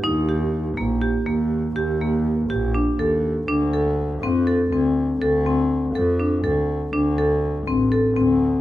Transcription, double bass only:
\new Staff \with { instrumentName = "Double bass" } { \clef bass \time 7/8 \key ees \lydian \tempo 4 = 122 ees,4. bes,,4 ees,4 | ees,4. bes,,4 ees,4 | d,4. f,4 d,4 | d,4. f,4 d,4 |
d,4. a,,4 d,4 | }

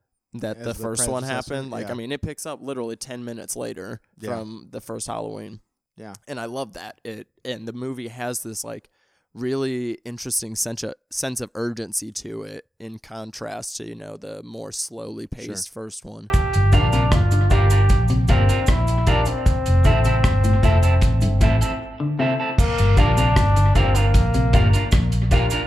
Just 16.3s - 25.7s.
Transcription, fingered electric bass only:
\new Staff \with { instrumentName = "Fingered electric bass" } { \clef bass \time 4/4 \key g \dorian \tempo 4 = 77 r16 g,,16 bes,,8 g,,8 g,,8 bes,,8 g,,16 r16 bes,,8. r16 | r16 f,,16 a,,8 g,,8 f,,8 a,,16 g,,16 a,,16 r4 r16 | r16 g,,16 bes,,8 g,,8 g,,8 bes,,8 g,,16 r16 bes,,8. r16 | }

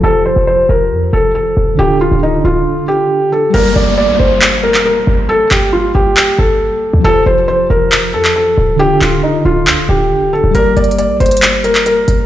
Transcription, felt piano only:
\new Staff \with { instrumentName = "Felt piano" } { \time 4/4 \key g \minor \tempo 4 = 137 a'8 c''8 c''8 bes'4 a'8 a'4 | g'8 f'8 ees'8 f'4 g'4 a'8 | bes'8 d''8 d''8 c''4 bes'8 bes'4 | a'8 g'8 f'8 g'4 a'4. |
a'8 c''8 c''8 bes'4 a'8 a'4 | g'8 f'8 ees'8 f'4 g'4 a'8 | bes'8 d''8 d''8 c''4 bes'8 bes'4 | }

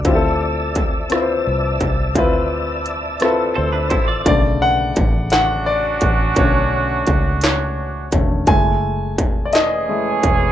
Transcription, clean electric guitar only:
\new Staff \with { instrumentName = "Clean electric guitar" } { \time 6/8 \key d \major \tempo 4. = 57 r2. | r2 <c' a'>16 <d' b'>16 <e' c''>16 <f' d''>16~ | <f' d''>16 r2 r8. | r2. |
r2. | }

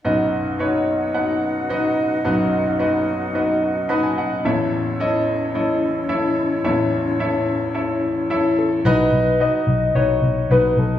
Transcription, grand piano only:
<<
  \new Staff \with { instrumentName = "Grand piano" } { \time 4/4 \key b \mixolydian \tempo 4 = 109 << { r1 | r2. b''16 gis''16 fis''8 | r1 | r1 |
r1 | } \\ { <dis' fis' b' dis''>8. r16 <dis' fis' b' cis''>8. r16 <dis' fis' b' fis''>8. r16 <dis' fis' b' dis''>8. r16 | <dis' fis' b' dis''>8. r16 <dis' fis' b' dis''>8. r16 <dis' fis' b' dis''>8. r16 <dis' fis' b' dis''>8. r16 | <e' a' cis'' e''>8. r16 <e' a' cis'' dis''>8. r16 <e' a' cis'' dis''>8. r16 <e' a' cis'' e''>8. r16 | <e' a' cis'' e''>8. r16 <e' a' cis'' e''>8. r16 <e' a' cis'' e''>8. r16 <e' a' cis'' e''>8. r16 |
<dis' fis' b' dis''>8. r16 <dis' fis' b' dis''>8. r16 <dis' fis' b' dis''>8. r16 <dis' fis' b' dis''>8. r16 | } >> }
  \new Staff \with { instrumentName = "Grand piano" } { \clef bass \time 4/4 \key b \mixolydian <b,, fis,>1 | <b,, fis,>1 | <a,, e,>1 | <a,, e,>1 |
r1 | }
>>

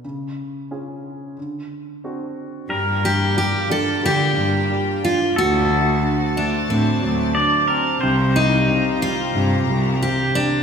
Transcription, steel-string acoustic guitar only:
\new Staff \with { instrumentName = "Steel-string acoustic guitar" } { \time 4/4 \key d \lydian \tempo 4 = 90 r1 | \key g \minor r8 g'8 g'8 a'8 g'4. f'8 | fis'4. d'8 c'4 r4 | r8 ees'4 f'4. g'8 d'8 | }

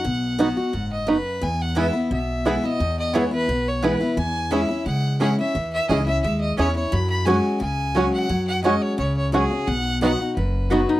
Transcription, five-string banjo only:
\new Staff \with { instrumentName = "Five-string banjo" } { \time 4/4 \key b \major \tempo 4 = 174 r4 <b dis' fis'>8 r4. <b dis' fis'>8 r8 | r4 <b e' gis'>8 r4. <b e' gis'>8 r8 | r4 <b e' gis'>8 r4. <b e' gis'>8 r8 | r4 <cis' e' gis'>8 r4. <cis' e' gis'>8 r8 |
r4 <cis' e' gis'>8 r4. <cis' e' gis'>8 r8 | r4 <cis' fis'>8 r4. <cis' fis'>8 r8 | r4 <cis' fis'>8 r4. <cis' fis'>8 r8 | r4 <b dis' fis'>8 r4. <b dis' fis'>8 r8 | }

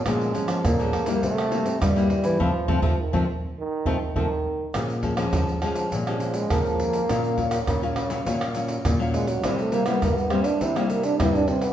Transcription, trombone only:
\new Staff \with { instrumentName = "Trombone" } { \time 4/4 \key bes \minor \tempo 4 = 102 aes4 bes4 a4 g4 | f4 ees8 r8 ees4 ees4 | r2 r16 c16 f16 aes16 bes4~ | bes2 r4. aes16 ges16 |
g16 a16 bes16 ces'16 bes16 ces'16 c'16 d'16 e'16 g16 bes16 d'16 e'16 d'16 c'16 ces'16 | }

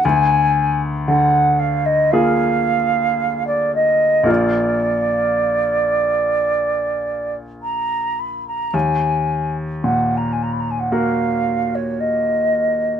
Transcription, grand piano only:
\new Staff \with { instrumentName = "Grand piano" } { \time 4/4 \key bes \phrygian \tempo 4 = 55 d,4 d4 <bes f' aes'>2 | <bes,, bes f' bes'>1 | ees,4 bes,4 <bes ges' bes'>2 | }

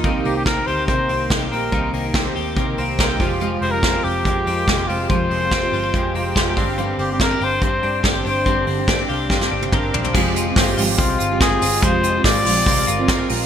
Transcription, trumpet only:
\new Staff \with { instrumentName = "Trumpet" } { \time 4/4 \key f \dorian \tempo 4 = 143 r8 g'16 g'16 bes'8 c''8 c''4 r8 bes'8~ | bes'8 r2. r8 | r8 c''16 bes'8. g'2 f'8 | c''2.~ c''8 r8 |
r8 g'16 g'16 bes'8 c''8 c''4 r8 c''8~ | c''8 r2. r8 | r2 f'4 aes'4 | c''4 d''2~ d''8 r8 | }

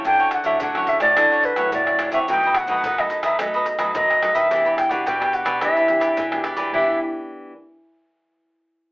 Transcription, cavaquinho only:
\new Staff \with { instrumentName = "Cavaquinho" } { \time 4/4 \key e \minor \tempo 4 = 108 <d' a' cis'' fis''>16 <a' cis'' fis''>16 r16 <a' cis'' fis''>16 <d' a' cis'' fis''>16 <a' cis'' fis''>8 <a' cis'' fis''>16 <d' a' cis'' fis''>16 <a' cis'' fis''>16 r16 <a' cis'' fis''>8. <d' a' cis'' fis''>16 <a' cis'' fis''>16 | <dis' a' b' dis''>16 <a' b' dis''>16 r16 <a' b' dis''>16 <dis' a' b' dis''>16 <a' b' dis''>8 <a' b' dis''>16 <dis' a' b' dis''>16 <a' b' dis''>16 r16 <a' b' dis''>8. <dis' a' b' dis''>16 <a' b' dis''>16 | <e' g' b' d''>16 <g' b' d''>16 r16 <g' b' d''>16 <e' g' b' d''>16 <g' b' d''>8 <g' b' d''>16 <e' g' b' d''>16 <g' b' d''>16 r16 <g' b' d''>8. <e' g' b' d''>16 <g' b' d''>16 | <e' g' b' d''>8 r2. r8 | }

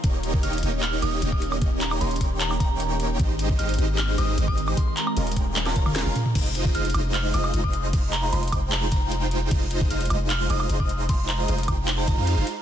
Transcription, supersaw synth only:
\new Staff \with { instrumentName = "Supersaw synth" } { \time 4/4 \key f \minor \tempo 4 = 152 <bes ees' g' des'' ees''>4 <bes ees' g' des'' ees''>16 r16 <bes ees' g' des'' ees''>4 <bes ees' g' des'' ees''>8 <bes ees' g' des'' ees''>4~ | <bes ees' g' des'' ees''>4 <bes ees' g' des'' ees''>16 r16 <bes ees' g' des'' g''>2~ <bes ees' g' des'' g''>8 | <aes ees' g' c'' ees''>4 <aes ees' g' c'' ees''>16 r16 <aes ees' g' c'' ees''>4 <aes ees' g' c'' ees''>8 <aes ees' g' c'' ees''>4 | r4 <aes des' f' bes' ees''>16 r16 <aes des' f' bes' g''>4 <aes des' f' bes' des''>16 <aes des' f' bes' f''>8 <aes des' f' bes' f''>16 r8 |
<aes ees' f' c'' ees''>4 <aes ees' f' c'' ees''>16 r16 <aes ees' f' c'' ees''>4 <aes ees' f' c'' ees''>8 <aes ees' f' c'' ees''>4~ | <aes ees' f' c'' ees''>4 <aes ees' f' c'' ees''>16 r16 <aes ees' f' c'' g''>2~ <aes ees' f' c'' g''>8 | <aes ees' f' c'' ees''>4 <aes ees' f' c'' ees''>16 r16 <aes ees' f' c'' ees''>4 <aes ees' f' c'' ees''>8 <aes ees' f' c'' ees''>4~ | <aes ees' f' c'' ees''>4 <aes ees' f' c'' ees''>16 r16 <aes ees' f' c'' g''>4 <aes ees' f' c'' ees''>16 <aes ees' f' c'' f''>8 <aes ees' f' c'' f''>16 r8 | }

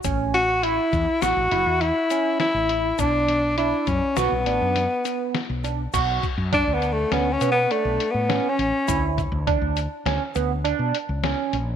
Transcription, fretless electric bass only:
\new Staff \with { instrumentName = "Fretless electric bass" } { \clef bass \time 5/4 \key b \minor \tempo 4 = 102 a,,4. e,16 r16 a,,16 a,,16 fis,,16 e,8 r4 a,,8. | b,,4. fis,16 r16 b,,16 b,,16 a,,16 fis,8 r4 b,,8. | b,,8 r16 fis,8 d,8. d,8 b,8 r16 b,,16 r16 a,8 r16 a,,16 r16 | d,8. d,8 d,8 r16 d,16 r16 d,8. b,16 r16 cis,8 r16 ais,,8 | }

